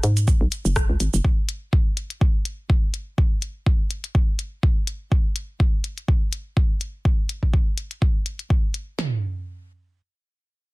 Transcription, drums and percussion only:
0.04 closed hi-hat medium
0.04 shaker soft
0.17 closed hi-hat soft
0.17 shaker soft
0.28 kick loud
0.28 shaker medium
0.52 closed hi-hat loud
0.52 shaker soft
0.65 shaker soft
0.76 kick loud
0.76 cross-stick medium
0.76 shaker soft
1.00 closed hi-hat medium
1.00 shaker soft
1.14 shaker soft
1.24 kick loud
1.49 closed hi-hat medium
1.73 kick loud
1.97 closed hi-hat medium
2.10 closed hi-hat soft
2.21 kick loud
2.45 closed hi-hat loud
2.70 kick loud
2.94 closed hi-hat medium
3.18 kick loud
3.42 closed hi-hat medium
3.66 kick loud
3.91 closed hi-hat medium
4.04 closed hi-hat soft
4.15 kick loud
4.39 closed hi-hat medium
4.63 kick loud
4.87 closed hi-hat medium
5.12 kick loud
5.36 closed hi-hat medium
5.60 kick loud
5.84 closed hi-hat medium
5.98 closed hi-hat soft
6.08 kick loud
6.33 closed hi-hat medium
6.57 kick loud
6.81 closed hi-hat medium
7.05 kick loud
7.29 closed hi-hat medium
7.43 kick medium
7.53 kick loud
7.78 closed hi-hat medium
7.91 closed hi-hat soft
8.02 kick loud
8.26 closed hi-hat medium
8.39 closed hi-hat soft
8.50 kick loud
8.74 closed hi-hat medium
8.99 snare loud
8.99 floor tom loud

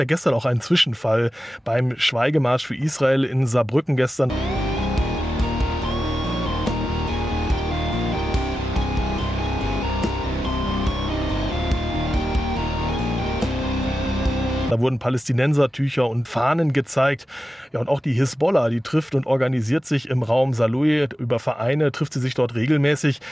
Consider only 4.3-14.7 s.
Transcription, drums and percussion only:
4.55 china medium
4.98 kick loud
4.98 china medium
5.39 kick medium
5.39 china medium
5.60 kick medium
5.82 china medium
6.24 china medium
6.66 snare loud
6.66 china medium
7.07 china medium
7.50 kick medium
7.50 china medium
7.92 china medium
8.34 kick loud
8.34 crash loud
8.34 china medium
8.76 kick medium
8.76 china medium
8.97 kick medium
9.18 china medium
9.61 china medium
10.02 snare loud
10.02 china medium
10.44 china medium
10.86 kick loud
10.86 china medium
11.29 china medium
11.71 kick loud
11.71 china medium
12.13 kick medium
12.13 china medium
12.35 kick loud
12.56 china medium
12.99 china medium
13.41 snare loud
13.41 china medium
13.83 china medium
14.25 kick medium
14.25 china medium
14.68 high tom medium

